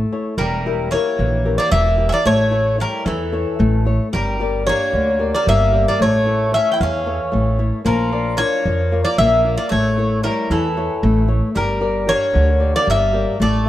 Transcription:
Already playing: A3
0.12 E4 A4 C#5
0.38 E1 E3 G3 A#4
0.66 E4 G4 A#4
0.91 A#3 E4 G4 A#4 C#5
1.19 A#1 E3
1.45 E4 G4 A#4
1.58 A#3 D5
1.71 E1 E3 A#3 E5
1.98 E4 G4 A#4
2.09 A#3 C#4 E5
2.14 D5
2.26 A1 A3 C#5
2.51 E4 A4 C#5
2.78 G3 E4 A4 A#4 C#5
3.05 E2 E3 A4
3.32 E4 A4 C#5
3.59 A1 A3
3.85 E4 A4 C#5
4.13 G1 G3 A#4
4.40 G4 A#4 D5
4.66 A#3 D4 G4 A#4 C#5
4.93 D2 D3
5.19 G4 A#4 D5
5.35 A#3 D5
5.46 G1 G3 A#3 E5
5.72 G4 A#4 D5
5.88 A#3 D5
5.99 A1 A3 C#5
6.25 E4 A4 C#5
6.51 E4 A4 C#5 E5
6.56 C#4
6.72 E4 G5
6.80 E2 E3 C#4 F5
7.06 E3 A4 C#5
7.32 A1 A3
7.59 E4 A4 C#5
7.85 A#1 F3 A#3 A#4
8.11 F4 A#4 D5
8.37 A#3 D4 F4 A#4 C#5
8.65 F2 F3
8.92 F4 A#4 D5
9.05 A#3 D5
9.18 A#1 A#3 E5
9.45 F4 A#4 D5
9.57 A#3 D5
9.69 A1 A3 C#5
9.97 E4 A4 C#5
10.23 G3 E4 A4 A#4 C#5
10.50 E2 E3 A4
10.77 E4 A4 C#5
11.03 A1 A3
11.27 E4 A4 C#5
11.55 G1 G3 A#4
11.80 G4 A#4 D5
12.07 A#3 D4 G4 A#4 C#5
12.33 D2 D3
12.60 G4 A#4 D5
12.76 A#3 D5
12.86 G1 G3 A#3
12.90 E5
13.13 G4 A#4 D5
13.40 A1 A3 D5
13.65 E4

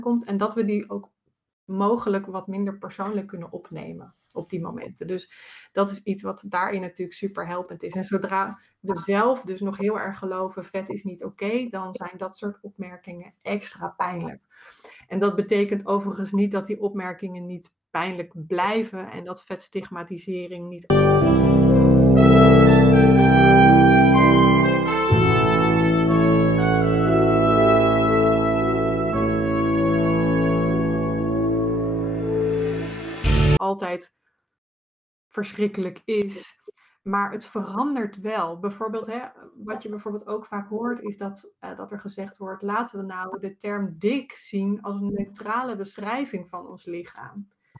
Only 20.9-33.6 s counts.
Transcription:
Already playing: G1 B2 G3 G4 D5
21.21 C2 E3 G3 E4
21.69 C5
22.16 E3 G3 A4 E5
22.66 A5
22.91 G5
23.14 E3 G3 G4 G5
23.64 E4
24.13 E3 G3 C6
24.63 C5
24.85 A4
25.08 A1 A2 E3 A3 F#4
25.59 E4
26.08 E3 A3 C#5
26.58 F#5
26.82 E5
27.07 E3 A3 F#4 E5
27.57 G4
28.09 A4
28.61 F#4
29.13 A1 E3 A3 E4 C#5
30.16 C#4
30.68 F#4
30.93 E4
31.20 E4
32.22 A4
32.74 E4
32.99 E4
33.23 D2 A2 A3 A4, concert bass drum, crash

